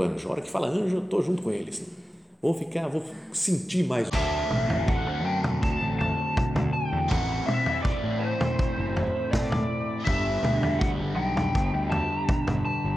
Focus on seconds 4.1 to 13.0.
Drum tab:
CC |x---------------|----------------|----------------|
SD |----------------|------------o---|----------------|
T2 |--o----o----oo--|--o----o----oo--|--o----o----oo--|
FT |o--o---o--o--o--|o--o---o--o--o--|o--o---o--o--o--|
BD |o---o---o---o---|o---o---o---o---|o---o---o---o---|